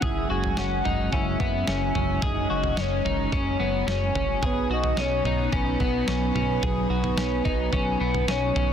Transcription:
Already playing: string machine F#3
0.02 analog synth bass F#1, string machine G#3 C#4, clean electric guitar G#4, soft synth lead E5, kick, floor tom
0.30 analog synth bass F#1, clean electric guitar F#4, soft synth lead G#5
0.44 floor tom
0.57 analog synth bass F#1, clean electric guitar C#4, soft synth lead F#5, snare
0.85 analog synth bass F#1, clean electric guitar D#4, floor tom
1.12 analog synth bass F#1, clean electric guitar C#4, soft synth lead E5, kick, floor tom
1.40 analog synth bass F#1, clean electric guitar B3, kick
1.67 analog synth bass F#1, clean electric guitar C#4, snare
1.95 analog synth bass F#1, clean electric guitar C#4, floor tom
2.22 analog synth bass F#1, clean electric guitar G#4, soft synth lead D#5, kick, floor tom
2.50 analog synth bass F#1, clean electric guitar F#4
2.63 floor tom
2.77 analog synth bass F#1, clean electric guitar C#4, soft synth lead C#5, snare
3.05 analog synth bass F#1, clean electric guitar D#4, floor tom
3.32 analog synth bass F#1, clean electric guitar C#4, kick, floor tom
3.60 analog synth bass F#1, clean electric guitar B3
3.87 analog synth bass F#1, clean electric guitar C#4, soft synth lead C#5, snare
4.15 analog synth bass F#1, clean electric guitar C#4, floor tom
4.43 analog synth bass B1, string machine F#3 B3 D#4, clean electric guitar G#4, soft synth lead B4, kick, floor tom
4.70 analog synth bass B1, clean electric guitar F#4, soft synth lead D#5
4.84 floor tom
4.97 analog synth bass B1, clean electric guitar C#4, soft synth lead C#5, snare
5.24 analog synth bass B1, clean electric guitar D#4, floor tom
5.53 analog synth bass B1, clean electric guitar C#4, soft synth lead B4, kick, floor tom
5.80 analog synth bass B1, clean electric guitar B3, kick
6.08 analog synth bass B1, clean electric guitar C#4, snare
6.35 analog synth bass B1, clean electric guitar C#4, floor tom
6.63 analog synth bass B1, clean electric guitar G#4, kick, floor tom
6.90 analog synth bass B1, clean electric guitar F#4
7.04 floor tom
7.17 analog synth bass B1, clean electric guitar C#4, snare
7.45 analog synth bass B1, clean electric guitar D#4, kick
7.73 analog synth bass B1, clean electric guitar C#4, kick, floor tom
8.00 analog synth bass B1, clean electric guitar B3
8.14 floor tom
8.28 analog synth bass B1, clean electric guitar C#4, soft synth lead C#5, snare
8.56 analog synth bass B1, clean electric guitar C#4, floor tom

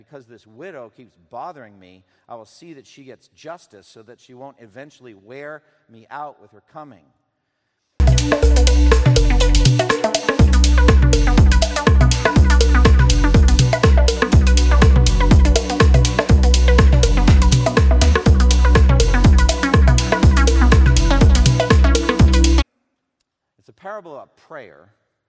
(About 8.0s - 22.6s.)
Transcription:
Already playing: ambient pad D4 B4 A5
8.07 closed hi-hat, mid tom, high bongo
8.17 snare, closed hi-hat, ride
8.31 synth pluck D4, cross-stick, snare, high bongo
8.42 sub bass B1, closed hi-hat, low bongo
8.56 synth pluck B3, closed hi-hat
8.67 synth pluck B4, closed hi-hat, ride
8.92 cross-stick, snare, closed hi-hat
9.05 synth pluck D4, snare, mid tom
9.16 sub bass F#1, closed hi-hat, ride, low bongo
9.30 synth pluck B3
9.40 synth pluck B4, closed hi-hat
9.55 sub bass F#1, closed hi-hat, ride
9.65 closed hi-hat, mid tom, ride
9.79 synth pluck F#4, closed hi-hat, high bongo
9.89 cross-stick, snare, closed hi-hat, low bongo
10.04 synth pluck A3, closed hi-hat, high bongo
10.14 closed hi-hat, ride, high bongo
10.29 synth pluck C#4, cross-stick
10.39 sub bass B1, synth drone F#3 F#4, kick, closed hi-hat, low bongo
10.53 synth pluck B3, closed hi-hat
10.64 closed hi-hat, ride
10.78 synth pluck B4
10.88 kick, cross-stick, snare, closed hi-hat
11.02 synth pluck D4, mid tom
11.13 sub bass F#1, closed hi-hat, ride, low bongo
11.27 synth pluck B3
11.37 kick, closed hi-hat
11.51 sub bass F#1, synth pluck B4, closed hi-hat
11.62 closed hi-hat, ride, high bongo
11.76 synth pluck D4, closed hi-hat
11.87 kick, cross-stick, closed hi-hat, low bongo
11.98 synth pluck B3, ambient pad B5, closed hi-hat, mid tom, high bongo
12.11 snare, closed hi-hat, ride
12.25 synth pluck B4, cross-stick, snare, high bongo
12.36 sub bass B1, kick, closed hi-hat
12.50 synth pluck D4, closed hi-hat
12.61 closed hi-hat, ride, low bongo
12.75 synth pluck B3
12.85 kick, cross-stick, snare, closed hi-hat
12.98 synth pluck B4, snare, mid tom
13.09 sub bass F#1, closed hi-hat, ride
13.24 synth pluck D4
13.34 kick, closed hi-hat, low bongo
13.48 sub bass F#1, synth pluck B3, closed hi-hat, ride
13.59 closed hi-hat, mid tom, ride
13.73 synth pluck B4, closed hi-hat, high bongo
13.83 kick, cross-stick, snare, closed hi-hat
13.97 synth pluck D4, high bongo
14.08 closed hi-hat, ride, low bongo
14.22 synth pluck B3, cross-stick
14.32 sub bass B1, kick, closed hi-hat
14.47 synth pluck B4, closed hi-hat
14.57 closed hi-hat, ride
14.71 synth pluck D4
14.82 kick, cross-stick, snare, closed hi-hat, low bongo
14.96 synth pluck B3, mid tom
15.06 sub bass F#1, closed hi-hat, ride
15.20 synth pluck B4
15.31 kick, closed hi-hat
15.45 sub bass F#1, synth pluck D4, closed hi-hat
15.56 closed hi-hat, ride, high bongo, low bongo
15.70 synth pluck B3, closed hi-hat
15.80 kick, cross-stick, snare, closed hi-hat
15.94 synth pluck B4, closed hi-hat, mid tom, high bongo
16.04 snare, closed hi-hat, ride
16.19 synth pluck D4, cross-stick, snare, high bongo
16.29 sub bass B1, kick, closed hi-hat, low bongo
16.43 synth pluck B3, closed hi-hat
16.54 closed hi-hat, ride
16.68 synth pluck B4
16.78 kick, cross-stick, snare, closed hi-hat
16.92 synth pluck D4, snare, mid tom
17.03 sub bass F#1, closed hi-hat, ride, low bongo
17.17 synth pluck B3
17.28 kick, snare, closed hi-hat
17.42 sub bass F#1, synth pluck B4, closed hi-hat, ride
17.51 closed hi-hat, mid tom, ride
17.66 synth pluck B3, closed hi-hat, high bongo
17.77 kick, cross-stick, snare, closed hi-hat, low bongo
17.91 synth pluck B3, high bongo
18.01 sub bass D2, synth pluck B3, snare, closed hi-hat, ride, high bongo
18.15 synth pluck F#4, cross-stick
18.26 sub bass B1, synth drone E4, kick, closed hi-hat, low bongo
18.40 synth pluck B3, closed hi-hat
18.51 closed hi-hat, ride
18.65 synth pluck B4
18.75 kick, cross-stick, snare, closed hi-hat
18.89 synth pluck C#4, mid tom
19.00 sub bass F#1, closed hi-hat, ride, low bongo
19.14 synth pluck B3
19.24 kick, closed hi-hat
19.38 sub bass F#1, synth pluck B4, closed hi-hat
19.49 closed hi-hat, ride, high bongo
19.63 synth pluck C#4, closed hi-hat
19.73 kick, cross-stick, closed hi-hat, low bongo
19.87 synth pluck B3, closed hi-hat, mid tom, high bongo
19.97 snare, closed hi-hat, ride
20.11 synth pluck B4, cross-stick, snare, high bongo
20.23 sub bass B1, kick, closed hi-hat
20.36 synth pluck C#4, closed hi-hat
20.47 closed hi-hat, ride, low bongo
20.61 synth pluck B3
20.72 kick, cross-stick, snare, closed hi-hat
20.85 synth pluck B4, snare, mid tom
20.96 sub bass F#1, closed hi-hat, ride
21.11 synth pluck C#4
21.21 kick, closed hi-hat, low bongo
21.35 sub bass F#1, synth pluck B3, closed hi-hat, ride
21.46 closed hi-hat, mid tom, ride
21.60 synth pluck B4, closed hi-hat, high bongo
21.70 kick, cross-stick, snare, closed hi-hat
21.84 synth pluck C#4, high bongo
21.95 closed hi-hat, ride, low bongo
22.09 synth pluck B3, cross-stick
22.19 sub bass B1, kick, closed hi-hat
22.32 synth pluck B4, closed hi-hat
22.44 closed hi-hat, ride
22.58 synth pluck C#4

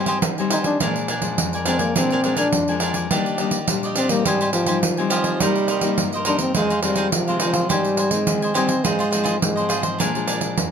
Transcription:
Already playing: nylon-string guitar G#2 G3 C4 D#4
0.06 cavaquinho G4 C5 D#5 G#5, pandeiro
0.22 nylon-string guitar D#3, pandeiro
0.38 nylon-string guitar G3 C4 D#4, cavaquinho C5 D#5 G#5, pandeiro
0.51 trombone D#4, cavaquinho G4 C5 D#5 G#5, pandeiro
0.64 trombone D4, cavaquinho C5 D#5 G#5, pandeiro
0.80 nylon-string guitar A#2 F3 G#3 D4, cavaquinho D4 A#4 D5 G#5, pandeiro
0.96 pandeiro
1.08 cavaquinho D4 A#4 D5 G#5, pandeiro
1.22 nylon-string guitar F3 G#3 D4, pandeiro
1.38 nylon-string guitar F2, pandeiro
1.53 cavaquinho A#4 D5 G#5, pandeiro
1.65 nylon-string guitar F3 G#3 D4, trombone C4, cavaquinho D4 A#4 D5 G#5, pandeiro
1.79 trombone A#3, cavaquinho A#4 D5 G#5, pandeiro
1.96 nylon-string guitar A#2 F3 G#3 D4, trombone C4, cavaquinho D4 A#4 D5 G#5, pandeiro
2.11 cavaquinho D4 A#4 D5 G#5, pandeiro
2.24 nylon-string guitar F3 G#3 D4, cavaquinho D4 A#4 D5 G#5, pandeiro
2.37 cavaquinho D4 A#4 D5 G#5, trombone D4, pandeiro
2.53 nylon-string guitar F2, pandeiro
2.68 nylon-string guitar F3 G#3 D4, cavaquinho A#4 D5 G#5, pandeiro
2.80 cavaquinho D4 A#4 D5 G#5, pandeiro
2.94 cavaquinho A#4 D5 G#5, pandeiro
3.11 nylon-string guitar D#3 G3 A#3 D4, cavaquinho D4 G4 D5 D#5, pandeiro
3.26 pandeiro
3.38 nylon-string guitar G3 A#3 D4, cavaquinho G4 D5 D#5, pandeiro
3.51 pandeiro
3.68 nylon-string guitar A#2 G3 A#3 D4, pandeiro
3.83 cavaquinho G4 D5 D#5, pandeiro
3.96 trombone C4, cavaquinho D4 G4 D5 D#5, pandeiro
4.09 nylon-string guitar G3 C4 D#4, trombone A#3, cavaquinho G4 D5 D#5, pandeiro
4.25 nylon-string guitar G#2, trombone G3, cavaquinho G4 C5 D#5 G#5, pandeiro
4.41 cavaquinho G4 C5 D#5 G#5, pandeiro
4.53 trombone F3, cavaquinho G4 C5 D#5 G#5, pandeiro
4.66 nylon-string guitar G3 C4 D#4, cavaquinho G4 C5 D#5 G#5, pandeiro
4.83 nylon-string guitar D#3, pandeiro
4.97 nylon-string guitar G3 C4 D#4, cavaquinho C5 D#5 G#5, pandeiro
5.10 tenor saxophone F3, cavaquinho G4 C5 D#5 G#5, pandeiro
5.24 cavaquinho C5 D#5 G#5, pandeiro
5.40 nylon-string guitar C3 G3 A#3 D#4, tenor saxophone G3, cavaquinho D#4 A#4 C5 D#5, pandeiro
5.56 pandeiro
5.68 cavaquinho D#4 A#4 C5 D#5, pandeiro
5.81 nylon-string guitar G3 A#3 D#4, pandeiro
5.98 nylon-string guitar G2, pandeiro
6.12 cavaquinho C5 D#5, pandeiro
6.16 cavaquinho A#4
6.25 nylon-string guitar G3 A#3 D#4, trombone D4, cavaquinho D#4 A#4 C5 D#5, pandeiro
6.39 trombone C4, cavaquinho A#4 D#5, pandeiro
6.55 nylon-string guitar F2 D#3 G#3 C4, trombone G#3, cavaquinho D#4 G#4 C5 F5, pandeiro
6.70 cavaquinho D#4 G#4 C5 F5, pandeiro
6.82 nylon-string guitar D#3 G#3 C4, trombone G3, cavaquinho D#4 G#4 C5 F5, pandeiro
6.95 cavaquinho D#4 G#4 C5 F5, pandeiro
7.12 nylon-string guitar C3, trombone F3, pandeiro
7.27 nylon-string guitar D#3 G#3 C4, cavaquinho G#4 C5 F5, pandeiro
7.40 trombone F3, cavaquinho D#4 G#4 C5 F5, pandeiro
7.53 cavaquinho G#4 C5 F5, pandeiro
7.69 nylon-string guitar G#2 G3 C4 D#4, trombone G3, cavaquinho G4 C5 D#5 G#5, pandeiro
7.84 pandeiro
7.97 cavaquinho C5 D#5 G#5, pandeiro
8.11 trombone G#3, nylon-string guitar C4 D#4, pandeiro
8.27 nylon-string guitar D#3, pandeiro
8.42 cavaquinho C5 D#5 G#5, pandeiro
8.54 nylon-string guitar G3 C4 D#4, trombone C4, cavaquinho G4 C5 D#5 G#5, pandeiro
8.68 cavaquinho C5 D#5 G#5, pandeiro
8.84 nylon-string guitar G#2 F3 C4 D#4, trombone G#3, cavaquinho F4 G#4 C5 D#5, pandeiro
8.99 cavaquinho F4 G#4 C5 D#5, pandeiro
9.11 nylon-string guitar F3 C4 D#4, cavaquinho F4 G#4 C5 D#5, pandeiro
9.24 cavaquinho F4 G#4 C5 D#5, pandeiro
9.41 nylon-string guitar G#2, trombone G#3, pandeiro
9.56 nylon-string guitar F3 C4 D#4, cavaquinho G#4 C5 D#5, pandeiro
9.69 cavaquinho F4 G#4 C5 D#5, pandeiro
9.82 cavaquinho G#4 C5 D#5, pandeiro
9.99 nylon-string guitar A#2 F3 G#3 D4, cavaquinho D4 A#4 D5 G#5, pandeiro
10.15 nylon-string guitar F3 G#3 D4, pandeiro
10.27 cavaquinho D4 A#4 D5 G#5, pandeiro
10.41 pandeiro
10.58 nylon-string guitar F2, pandeiro

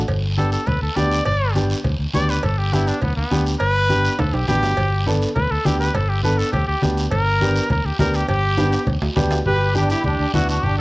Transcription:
0.08 fingered electric bass G1, cowbell, high conga, low conga, long guiro
0.37 upright piano B3 D4 G4, trumpet A4, high conga, short guiro
0.52 trumpet A4, short guiro
0.67 fingered electric bass D2, trumpet B4, cowbell, high conga, low conga, long guiro
0.82 fingered electric bass D2, trumpet A4
0.96 fingered electric bass D2, upright piano B3 D4 G4, trumpet D5, high conga, low timbale, short guiro
1.11 short guiro
1.25 fingered electric bass G1, trumpet D5, cowbell, high conga, low conga, long guiro
1.55 upright piano B3 D4 G4, high conga, short guiro
1.70 short guiro
1.84 fingered electric bass D2, cowbell, high conga, low conga, long guiro
1.99 fingered electric bass D2
2.14 fingered electric bass D2, upright piano B3 D4 G4, trumpet D5, high conga, low timbale, short guiro
2.29 trumpet B4, short guiro
2.43 fingered electric bass G1, trumpet A4, cowbell, high conga, low conga, long guiro
2.58 trumpet G4
2.72 upright piano B3 D4 G4, trumpet E4, high conga, short guiro
2.87 trumpet D4, short guiro
3.02 fingered electric bass D2, trumpet B3, cowbell, high conga, low conga, long guiro
3.16 fingered electric bass D2, trumpet B3
3.30 fingered electric bass D2, upright piano B3 D4 G4, high conga, short guiro
3.46 short guiro
3.60 fingered electric bass G1, trumpet B4, cowbell, high conga, long guiro
3.89 upright piano B3 D4 G4, high conga, short guiro
4.05 short guiro
4.19 fingered electric bass D2, trumpet A4, cowbell, high conga, low conga, high timbale, long guiro
4.33 fingered electric bass B1, trumpet G4, high timbale
4.48 fingered electric bass A1, upright piano B3 D4 G4, trumpet G4, high conga, low timbale, short guiro
4.63 fingered electric bass G1, low timbale, short guiro
4.77 fingered electric bass G1, cowbell, high conga, low conga, long guiro
5.06 upright piano B3 D4 A4, high conga, short guiro
5.22 short guiro
5.35 fingered electric bass D2, trumpet B4, cowbell, high conga, low conga, long guiro
5.51 fingered electric bass D2, trumpet A4
5.64 fingered electric bass D2, upright piano B3 D4 G4, trumpet G4, high conga, low timbale, short guiro
5.80 trumpet B4, short guiro
5.94 fingered electric bass G1, trumpet A4, cowbell, high conga, low conga, long guiro
6.09 trumpet G4
6.23 upright piano B3 D4 A4, trumpet B4, high conga, short guiro
6.38 trumpet A4, short guiro
6.52 fingered electric bass D2, trumpet G4, cowbell, high conga, low conga, long guiro
6.67 fingered electric bass D2, trumpet G4
6.82 fingered electric bass D2, upright piano B3 D4 G4, high conga, low timbale, short guiro
6.97 short guiro
7.11 fingered electric bass G1, trumpet A#4, cowbell, high conga, low conga, long guiro
7.41 upright piano B3 D4 G4, high conga, short guiro
7.56 short guiro
7.70 fingered electric bass D2, trumpet A#4, cowbell, high conga, low conga, long guiro
7.85 fingered electric bass D2, trumpet G4
7.99 fingered electric bass D2, upright piano B3 D4 G4, trumpet A#4, high conga, low conga, low timbale, short guiro
8.14 trumpet G4, short guiro
8.28 fingered electric bass G1, trumpet G4, cowbell, high conga, low conga, long guiro
8.58 upright piano B3 D4 G4, high conga, high timbale, short guiro
8.72 high timbale, short guiro
8.87 fingered electric bass D2, cowbell, high conga, low conga, long guiro
9.02 fingered electric bass D2, low timbale
9.16 fingered electric bass D2, upright piano B3 D4 G4, high conga, low conga, low timbale, short guiro
9.31 low timbale, short guiro
9.46 fingered electric bass G1, accordion G4, trumpet B4, high conga, low conga, long guiro
9.74 upright piano B3 D4 G4, accordion D4, trumpet G4, high conga, short guiro
9.90 accordion E4, trumpet G4, short guiro
10.04 fingered electric bass D2, accordion D4, trumpet G4, high conga, low conga, long guiro
10.19 fingered electric bass D2
10.34 fingered electric bass D2, upright piano B3 D4 E4, accordion D4, trumpet F#4, high conga, low conga, short guiro
10.49 accordion D4, trumpet F#4, short guiro
10.63 fingered electric bass G1, accordion D4, trumpet G4, high conga, low conga, long guiro

